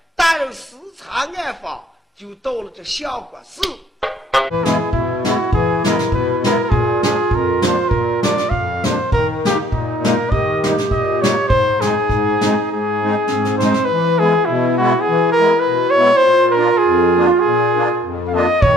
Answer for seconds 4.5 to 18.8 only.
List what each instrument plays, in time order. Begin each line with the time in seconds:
Already playing: accordion E3, clarinet E4, flugelhorn B4
4.64 accordion G#3 B3 E4, flugelhorn G#4, snare
4.92 accordion B2, flugelhorn E4, kick
5.25 accordion G#3 B3 E4, flugelhorn F#4, snare
5.53 accordion E3, flugelhorn G#4, kick
5.84 accordion G#3 B3 E4, flugelhorn A#4, snare
5.99 snare
6.12 accordion B2, flugelhorn B4, kick
6.44 accordion G#3 B3 E4, flugelhorn A#4, snare
6.64 flugelhorn A#4
6.69 accordion A#2, clarinet F4, flugelhorn G#4, kick
7.03 accordion F3 A#3 D4, flugelhorn G#4, snare
7.31 accordion F2, kick
7.35 flugelhorn A#4
7.62 accordion F3 A#3 D4, flugelhorn C5, snare
7.89 accordion A#2, flugelhorn A#4, kick
8.23 accordion F3 A#3 D4, flugelhorn D5, snare
8.38 snare
8.50 accordion F2, flugelhorn F5, kick
8.84 accordion F3 A#3 D4, flugelhorn C5, snare
9.12 accordion D#3, clarinet D#4, flugelhorn A#4, kick
9.44 accordion G#3 A#3 D#4, flugelhorn G4, snare
9.72 accordion A#2, flugelhorn D#4, kick
10.03 accordion G#3 A#3 D#4, flugelhorn A#4, snare
10.31 accordion D#3, clarinet G4, flugelhorn D#5, kick
10.63 accordion G3 A#3 D#4, snare
10.78 snare
10.91 accordion A#2, flugelhorn D#5, kick, snare
11.21 accordion G3 A#3 D#4, flugelhorn C#5, snare
11.48 accordion G#2, clarinet D#4, flugelhorn C5, kick
11.81 accordion G#3 C4 D#4, flugelhorn G#4, snare
12.09 accordion G#2, kick, snare
12.41 accordion G#3 C4 D#4, snare
12.70 accordion G#2, flugelhorn G#4
13.02 accordion G#3 C4 D#4
13.28 accordion G#2, clarinet C4, snare
13.45 snare
13.58 accordion G#3 C4, flugelhorn C5, snare
13.62 accordion D#4
13.74 snare
13.85 clarinet E4, flugelhorn B4
13.90 accordion E3
14.19 accordion G#3 B3 E4, flugelhorn G#4
14.45 accordion B2, flugelhorn E4
14.78 accordion G#3 B3 E4, flugelhorn F#4
15.01 flugelhorn G#4
15.08 accordion E3
15.32 flugelhorn A#4
15.39 accordion G#3 B3 E4
15.59 flugelhorn B4
15.67 accordion B2
15.90 flugelhorn C#5
15.97 accordion G#3 B3 E4
16.17 flugelhorn C5
16.25 accordion A#2, clarinet F4
16.49 flugelhorn A#4 C5
16.57 accordion A#3 D4 F4
16.78 flugelhorn G#4
16.85 accordion F2
17.16 accordion A#3 D4 F4
17.27 flugelhorn F4
17.40 flugelhorn G#4
17.45 accordion A#2
17.75 accordion A#3 D4 F4
18.03 accordion F2
18.28 flugelhorn F5
18.33 accordion A#3 D4 F4, flugelhorn D#5
18.62 accordion D#3, clarinet D#4, flugelhorn C#5, kick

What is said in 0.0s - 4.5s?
大人视察案方，就到了这相国寺。